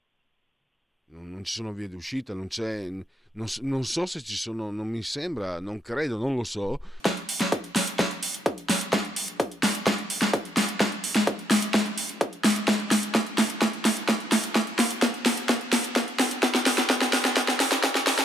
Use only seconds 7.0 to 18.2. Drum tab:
HH |xxoxxxoxxxoxxxox|xxoxxxoxxxoxxxox|xxoxxxoxxxoxxxox|xxoxxxoxxxoxxxox|
SD |o--o--o-o-----o-|o-----o-o--o--o-|o--o--o-o-----o-|o-o-o-o-o-o-o-o-|
BD |o---o---o---o---|o---o---o---o---|o---o---o---o---|o---o---o---o---|

HH |xxoxxxoxxxoxxxox|xxoxxxoxxxoxxxox|
SD |o-o-o-o-o-o-o-o-|oooooooooooooooo|
BD |o---o---o---o---|o---o---o---o---|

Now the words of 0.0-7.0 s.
non, non ci sono vie d'uscita, non, c'è, non, non, so se ci sono, non mi sembra, non credo, non lo so,